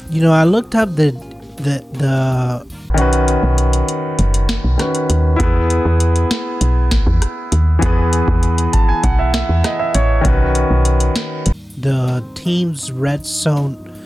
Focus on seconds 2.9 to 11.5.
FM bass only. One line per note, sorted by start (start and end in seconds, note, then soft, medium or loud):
2.97 3.37 B1 loud
3.43 3.83 B1 loud
4.19 4.58 F#1 loud
4.64 4.77 B1 medium
5.09 5.36 D#2 medium
5.40 5.79 E2 loud
5.85 6.25 E2 loud
6.61 7.01 B1 medium
7.07 7.20 E2 loud
7.52 7.78 D#2 medium
7.82 8.22 E2 loud
8.28 8.67 E2 medium
9.03 9.43 B1 medium
9.49 9.62 E2 medium
9.95 10.21 A1 medium
10.25 10.64 B1 loud
10.70 11.10 B1 medium
11.46 11.53 F#1 loud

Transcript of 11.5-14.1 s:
the team's red zone